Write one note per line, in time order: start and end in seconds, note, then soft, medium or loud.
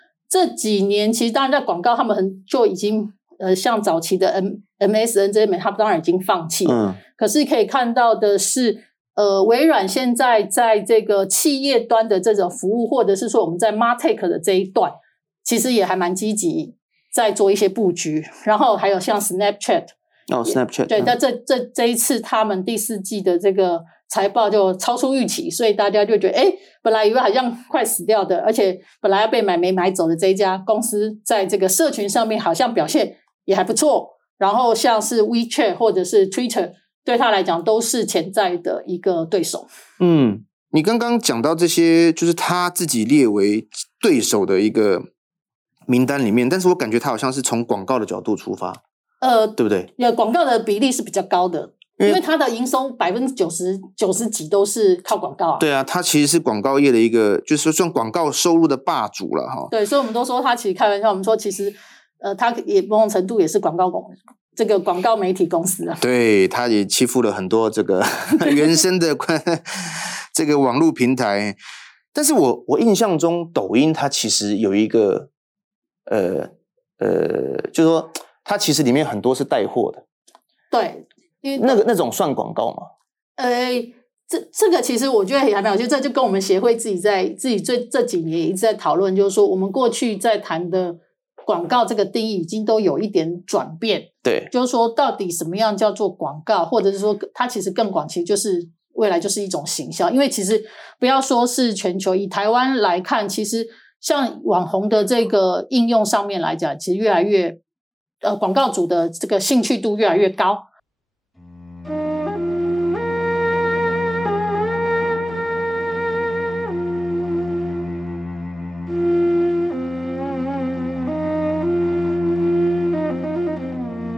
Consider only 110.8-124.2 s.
111.38 115.54 F2 soft
111.87 112.27 D#4 medium
112.26 112.36 G#4 medium
112.34 112.97 F4 medium
112.96 114.27 A#4 medium
114.25 114.56 G#4 medium
114.54 115.32 A#4 medium
115.33 116.72 A#4 medium
115.54 119.75 F2 soft
116.70 118.15 F4 medium
118.91 119.72 F4 medium
119.71 120.20 C4 medium
119.76 123.95 F2 medium
120.20 120.33 C#4 medium
120.33 120.47 C4 medium
120.47 120.60 C#4 medium
120.60 121.09 C4 medium
121.07 121.64 D#4 medium
121.63 122.38 F4 medium
122.39 122.94 F4 medium
122.93 123.11 D#4 medium
123.10 123.24 C4 medium
123.23 123.37 D#4 medium
123.35 123.48 F4 medium
123.46 123.59 D#4 medium
123.59 123.73 C4 medium
123.72 124.18 A#3 medium
123.96 124.18 F2 medium